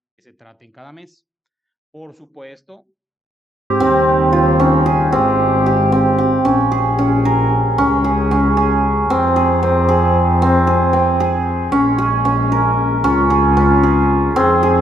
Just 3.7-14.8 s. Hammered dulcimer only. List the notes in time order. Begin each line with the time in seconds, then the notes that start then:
Already playing: G4
3.80 C4
4.33 F4
4.60 C#4
4.86 G#4
5.13 C4
5.66 G4
5.92 C4
6.18 G4
6.45 C#4
6.72 G#4
6.99 C#4
7.25 A#4
7.78 C#4
8.04 G#4
8.31 C#4
8.57 G#4
9.10 C4
9.36 G#4
9.63 C4
9.89 G#4
10.42 C4
10.67 G#4
10.93 C4
11.20 G#4
11.72 C#4
11.98 G#4
12.25 C#4
12.52 A#4
13.04 C#4
13.30 G#4
13.57 C#4
13.83 G#4
14.36 C4
14.63 G#4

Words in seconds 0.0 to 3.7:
que se trate en cada mes. Por supuesto,